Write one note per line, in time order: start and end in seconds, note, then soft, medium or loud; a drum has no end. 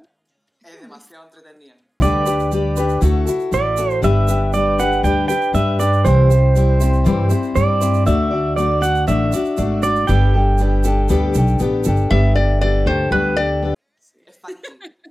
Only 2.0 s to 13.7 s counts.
2.01 2.98 D2 medium
2.01 2.26 D3 medium
2.01 2.26 G3 medium
2.01 2.27 D4 medium
2.01 2.26 G4 medium
2.01 2.24 B4 medium
2.01 2.99 D5 medium
2.01 shaker medium
2.26 2.51 D4 soft
2.26 2.52 G4 soft
2.26 2.51 B4 medium
2.26 shaker medium
2.40 shaker soft
2.51 2.77 G3 medium
2.51 2.77 D4 medium
2.51 2.77 G4 medium
2.51 2.76 B4 medium
2.51 shaker medium
2.76 3.02 D4 soft
2.76 3.03 G4 medium
2.76 3.02 B4 medium
2.76 shaker medium
2.89 shaker soft
3.01 3.26 D2 medium
3.01 3.27 D3 medium
3.01 3.27 A3 medium
3.01 3.27 E4 medium
3.01 3.26 F#4 medium
3.01 3.24 A4 medium
3.01 shaker medium
3.25 3.51 E4 soft
3.25 3.52 F#4 medium
3.25 3.51 A4 medium
3.25 shaker medium
3.40 shaker soft
3.51 4.00 A1 medium
3.51 3.77 A3 medium
3.51 3.78 E4 medium
3.51 3.78 F#4 medium
3.51 3.77 A4 medium
3.51 4.00 D5 medium
3.51 shaker medium
3.77 4.02 E4 soft
3.77 4.03 F#4 soft
3.77 4.03 A4 medium
3.77 shaker medium
3.90 shaker soft
4.02 5.00 G1 medium
4.02 4.28 G3 medium
4.02 4.28 D4 medium
4.02 4.28 G4 medium
4.02 4.26 B4 medium
4.02 4.53 E5 loud
4.02 shaker medium
4.27 4.53 D4 soft
4.27 4.54 G4 soft
4.27 4.53 B4 soft
4.27 shaker medium
4.53 4.79 G3 medium
4.53 4.79 D4 medium
4.53 4.79 G4 medium
4.53 4.78 B4 medium
4.53 4.80 D5 medium
4.53 shaker medium
4.79 5.03 D4 soft
4.79 5.04 G4 soft
4.79 5.04 B4 medium
4.79 5.04 F#5 medium
4.79 shaker medium
4.92 shaker soft
5.03 5.27 D2 medium
5.03 5.29 G3 medium
5.03 5.29 D4 medium
5.03 5.29 G4 medium
5.03 5.27 B4 medium
5.03 5.27 G5 medium
5.03 shaker medium
5.28 5.53 D4 soft
5.28 5.54 G4 soft
5.28 5.54 B4 medium
5.28 5.54 G5 medium
5.28 shaker medium
5.42 shaker soft
5.53 6.02 G2 medium
5.53 5.79 G3 medium
5.53 5.79 D4 medium
5.53 5.79 G4 medium
5.53 5.77 B4 medium
5.53 5.80 E5 medium
5.53 shaker medium
5.79 6.05 D4 soft
5.79 6.05 G4 medium
5.79 6.04 B4 medium
5.79 6.06 D5 medium
5.79 shaker medium
5.93 shaker soft
6.04 7.02 C2 medium
6.04 6.30 C3 medium
6.04 6.30 E3 medium
6.04 6.30 G3 medium
6.04 6.31 C4 medium
6.04 6.29 E4 medium
6.04 7.52 C5 medium
6.04 6.29 C5 medium
6.04 shaker medium
6.30 6.54 G3 soft
6.30 6.55 C4 soft
6.30 6.56 E4 soft
6.30 6.55 C5 medium
6.30 shaker medium
6.55 6.81 G3 medium
6.55 6.81 C4 medium
6.55 6.80 E4 medium
6.55 6.79 C5 medium
6.55 shaker medium
6.80 7.05 G3 soft
6.80 7.05 C4 medium
6.80 7.05 E4 medium
6.80 7.06 C5 medium
6.80 shaker medium
6.93 shaker soft
7.04 7.30 G2 medium
7.04 7.30 C3 medium
7.04 7.31 E3 medium
7.04 7.31 G3 medium
7.04 7.30 C4 medium
7.04 7.29 E4 medium
7.04 7.28 C5 medium
7.04 shaker medium
7.29 7.54 G3 soft
7.29 7.55 C4 medium
7.29 7.56 E4 medium
7.29 7.55 C5 medium
7.29 shaker medium
7.43 shaker soft
7.55 8.04 G2 medium
7.55 7.81 G3 medium
7.55 7.81 C4 medium
7.55 7.80 E4 medium
7.55 7.79 C5 medium
7.55 8.06 D5 medium
7.55 shaker medium
7.81 8.06 G3 soft
7.81 8.06 C4 soft
7.81 8.06 E4 medium
7.81 8.06 C5 medium
7.81 shaker medium
7.94 shaker soft
8.06 9.04 D2 medium
8.06 8.31 D3 medium
8.06 8.32 A3 medium
8.06 8.32 D4 medium
8.06 8.31 F#4 medium
8.06 8.29 D5 medium
8.06 8.56 E5 medium
8.06 shaker medium
8.31 8.57 D4 soft
8.31 8.57 F#4 soft
8.31 8.57 D5 soft
8.56 8.82 A3 medium
8.56 8.82 D4 medium
8.56 8.81 F#4 medium
8.56 8.83 D5 medium
8.56 8.80 D5 medium
8.56 shaker medium
8.81 9.07 D4 soft
8.81 9.07 F#4 soft
8.81 9.07 D5 medium
8.81 9.07 F#5 medium
8.81 shaker medium
8.95 shaker soft
9.07 9.32 A1 medium
9.07 9.33 D3 medium
9.07 9.33 A3 medium
9.07 9.33 D4 medium
9.07 9.33 F#4 medium
9.07 9.32 D5 medium
9.07 9.86 E5 medium
9.07 shaker medium
9.32 9.57 D4 soft
9.32 9.58 F#4 medium
9.32 9.58 D5 medium
9.32 shaker medium
9.45 shaker soft
9.57 10.06 G#1 medium
9.57 9.83 A3 medium
9.57 9.83 D4 medium
9.57 9.83 F#4 medium
9.57 9.81 D5 medium
9.57 shaker medium
9.82 10.07 D4 soft
9.82 10.09 F#4 medium
9.82 10.08 D5 medium
9.82 10.09 D5 medium
9.82 shaker medium
9.96 shaker soft
10.07 11.06 G1 medium
10.07 10.34 G3 medium
10.07 10.34 B3 medium
10.07 10.34 D4 medium
10.07 10.34 G4 medium
10.07 10.33 A4 medium
10.07 11.56 G5 medium
10.07 shaker medium
10.34 10.60 D4 soft
10.34 10.60 G4 soft
10.34 10.59 A4 soft
10.58 10.85 B3 medium
10.58 10.86 D4 medium
10.58 shaker medium
10.62 10.84 G4 medium
10.62 10.83 A4 medium
10.84 11.09 D4 soft
10.84 11.09 G4 medium
10.84 11.10 A4 medium
10.84 shaker medium
11.09 11.34 D2 medium
11.09 11.35 G3 medium
11.09 11.35 B3 medium
11.09 11.35 D4 medium
11.09 11.35 G4 medium
11.09 11.34 A4 medium
11.09 shaker medium
11.34 11.58 B1 medium
11.34 11.59 D4 soft
11.34 11.60 G4 medium
11.34 11.60 A4 medium
11.34 shaker medium
11.47 shaker soft
11.59 11.83 A1 medium
11.59 11.85 B3 medium
11.59 11.86 D4 medium
11.59 11.86 G4 medium
11.59 11.84 A4 medium
11.59 shaker medium
11.84 12.09 G1 medium
11.84 12.10 D4 soft
11.84 12.11 G4 soft
11.84 12.11 A4 medium
11.84 shaker medium
11.96 shaker soft
12.10 12.83 G1 medium
12.10 12.36 G3 medium
12.10 12.36 B3 medium
12.10 12.36 D4 medium
12.10 12.36 G4 medium
12.10 12.34 A4 medium
12.10 12.34 E5 loud
12.36 12.61 D4 soft
12.36 12.62 G4 soft
12.36 12.61 A4 soft
12.36 12.60 D5 medium
12.61 12.86 B3 medium
12.61 12.87 D4 medium
12.61 12.86 G4 medium
12.61 12.85 A4 medium
12.61 12.87 D5 medium
12.86 13.10 D2 medium
12.86 13.11 D4 soft
12.86 13.12 G4 soft
12.86 13.12 A4 medium
12.86 13.11 C5 medium
13.11 13.75 D2 medium
13.11 13.37 G3 medium
13.11 13.37 B3 medium
13.11 13.38 D4 medium
13.11 13.37 G4 medium
13.11 13.35 A4 medium
13.11 13.38 B4 medium
13.36 13.61 D4 soft
13.36 13.63 G4 soft
13.36 13.62 A4 medium
13.36 13.75 D5 medium
13.62 13.75 B3 medium
13.62 13.75 D4 medium
13.62 13.75 G4 medium
13.62 13.75 A4 medium